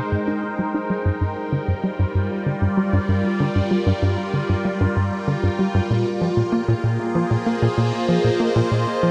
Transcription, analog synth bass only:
0.12 G#2
0.27 D#4
0.59 G3
0.74 D#4
0.90 G3
1.05 G2
1.21 G2
1.52 D3
1.68 G2
1.83 G3
1.99 G2
2.15 G2
2.46 D3
2.62 G2
2.77 G3
2.93 G2
3.09 G2
3.40 D3
3.55 G2
3.71 G3
3.86 G2
4.02 G2
4.33 D3
4.49 G2
4.65 G3
4.80 G2
4.96 G2
5.27 D3
5.43 G2
5.59 G3
5.74 G2
5.90 A#2
6.21 F3
6.37 A#2
6.52 A#3
6.68 A#2
6.84 A#2
7.15 F3
7.30 A#2
7.46 A#3
7.62 A#2
7.77 A#2
8.09 F3
8.24 A#2
8.40 A#3
8.56 A#2
8.71 A#2
9.03 F3

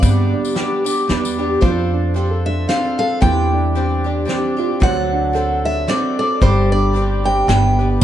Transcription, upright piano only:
0.03 B3
0.33 D4
0.56 G4
0.86 D4
1.09 B3
1.39 D4
1.62 F3
1.93 D4
2.15 G4
2.31 A4
2.46 D4
2.69 C4
2.99 A4
3.23 E3
3.54 D4
3.76 G4
4.06 D4
4.29 C4
4.59 F4
4.71 G4
4.83 F#3
5.13 D4
5.35 A4
5.66 D4
5.89 C4
6.19 A4
6.42 G3
6.73 D4
6.94 G4
7.26 D4
7.48 B3
7.79 G4

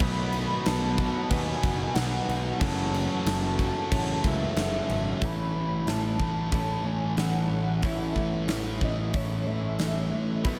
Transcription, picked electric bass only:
0.00 B1
0.66 B1
1.30 D#2
1.63 F#1
1.96 B1
2.29 B1
2.61 F#1
3.26 F#1
3.92 A1
4.24 C#2
4.57 F#1
4.90 G#1
5.22 A1
5.55 A1
5.87 A1
6.19 A1
6.52 A1
6.84 A1
7.17 A1
7.50 A1
7.83 A1
8.15 A1
8.48 A1
8.81 A1
9.13 A1
9.47 A1
9.79 A1
10.13 A1
10.45 B1

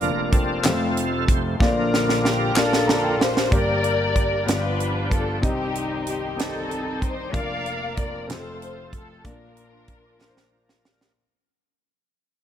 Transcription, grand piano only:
Already playing: F1 F2 A#3 D4 F4 D5
0.64 F1 F2 A3 C4 F4 C5
1.60 A#1 A#2 A#3 D4 F4 D5
2.56 A#3 D4 F4 D5
2.88 A#5
3.04 G5
3.20 F5
3.49 G1 G2 A#3 D4 G4 D5
4.47 G1 G2 B3 F4 G4 D5
5.41 C2 C3 C4 D#4 G4 D#5
6.37 C4 D#4 G4 D#5
7.31 F1 F2 A#3 D4 F4 D5
8.27 F1 F2 A3 C4 F4 C5
9.24 A#1 A#2 A#3 D4 F4 D5
10.19 A#3 D4 F4 A#4
10.28 C5

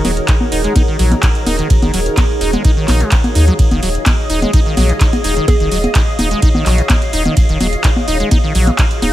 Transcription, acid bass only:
0.05 F#3
0.29 D#4
0.52 D#4
0.64 G#3
0.76 D#4
0.88 D#3
0.99 F#3
1.12 D#3
1.23 D#4
1.47 D#4
1.59 D#3
1.83 D#3
1.94 F#3
2.17 D#4
2.41 D#4
2.53 G#3
2.65 D#4
2.77 D#3
2.88 D#4
3.01 G#3
3.12 C#4
3.35 D#4
3.48 F#3
3.71 D#3
3.83 F#3
4.06 D#4
4.30 D#4
4.42 G#3
4.53 D#4
4.66 D#3
4.77 F#3
4.90 D#3
5.01 D#4
5.24 D#4
5.37 D#3
5.60 D#3
5.72 F#3
5.95 D#4
6.19 D#4
6.31 G#3
6.43 D#4
6.55 D#3
6.66 F#3
6.78 D#3
6.90 D#4
7.13 D#4
7.26 D#3
7.49 D#3
7.61 F#3
7.84 D#4
8.08 D#4
8.20 G#3
8.31 D#4
8.44 D#3
8.55 F#3
8.68 D#3
8.79 D#4
9.02 D#4

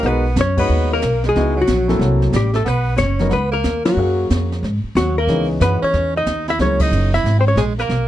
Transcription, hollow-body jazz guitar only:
0.06 B4
0.41 C#5
0.59 B4
0.93 A#4
1.29 G#4
1.62 F#4
2.36 G4
2.56 A4
2.68 B4
2.98 C#5
3.33 B4
3.53 A#4
3.86 F#4
4.97 F#4
5.18 A#4
5.62 B4
5.84 C#5
6.17 D#5
6.50 E5
6.62 C#5
6.81 D#5
7.14 E5
7.41 C5
7.48 C#5
7.58 G#4
7.80 A#4

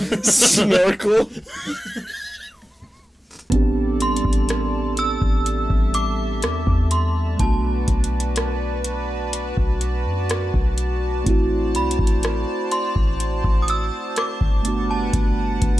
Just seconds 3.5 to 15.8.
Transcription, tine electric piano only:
3.50 B3 C4 D4
3.55 G4
7.37 A3 B3
7.41 D4 F#4
11.24 A3 C4 E4
11.30 F#4
14.62 A3 B3 D4
14.68 F#4

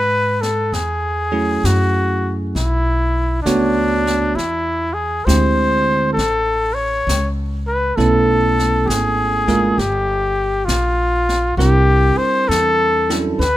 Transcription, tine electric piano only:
1.32 F#3 A3 C#4 E4 G#4
3.46 A3 B3 D4 F#4 C#5
5.27 G#3 C4 D4 E4 G4
7.97 A3 B3 C#4 E4 A4
9.48 G#3 A#3 D4 F4 A#4
11.58 G3 C4 D4 E4 A#4
13.10 F#3 C#4 D4 E4 A4

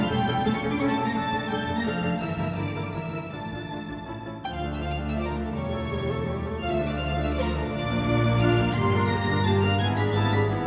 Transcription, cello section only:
0.01 F3
0.10 G3
0.44 A3
0.53 C#4
0.70 D4
0.79 C#4
0.88 A3
1.05 A#3
1.14 A3
1.49 G3
1.58 A3
1.76 A#3
1.85 F3
2.20 E3
2.56 D3
2.93 E3
3.32 A3
4.45 D2
5.53 E2
6.62 D2
7.70 A#2
8.75 G2
9.80 G#2

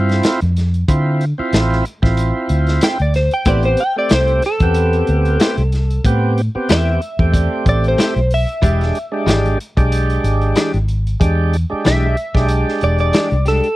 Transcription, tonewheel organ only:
Already playing: C4 E4 F4
0.88 C4 E4 F4
1.38 C4 E4 F4
2.02 C4 E4 F4
3.47 B3 C4 G4
3.96 A3 C4 G4
4.62 B3 C4 G4
6.05 B3 C4 G4
6.55 B3 C4 G4
7.19 A3 C4 G4
8.62 G#3 D4 G4
9.12 G#3 D4 G4
9.77 G#3 D4 G4
11.20 G#3 D4 G4
11.70 G#3 D4 G4
12.34 G#3 D4 G4

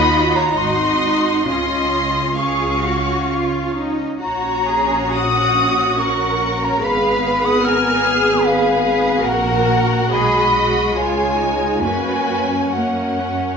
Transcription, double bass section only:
Already playing: D#2
0.58 G#1
1.47 C#2
4.22 A#1
6.84 G#1
9.23 A#1
10.12 B1
10.96 C#2
11.82 F#2

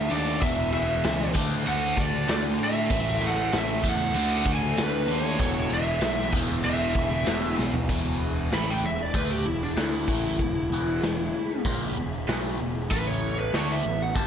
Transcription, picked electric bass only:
0.11 D#2
0.42 E1
0.74 E1
1.05 C#2
1.35 D2
1.68 D2
1.97 D2
2.29 D2
2.60 A2
2.90 A1
3.22 A1
3.53 A1
3.84 E2
4.14 D2
4.45 D2
4.77 D2
5.09 D#2
5.39 E1
5.70 E1
6.01 B1
6.33 E1
6.64 E1
6.95 E1
7.27 E1
7.59 B1
7.89 E1
8.52 A1
8.82 E1
9.14 D2
9.45 E1
9.77 D2
10.08 A1
10.39 E1
10.70 E1
11.02 E1
11.65 A#1
11.97 E1
12.28 B1
12.60 E1
12.91 A1
13.53 D2
13.85 A1
14.15 G1

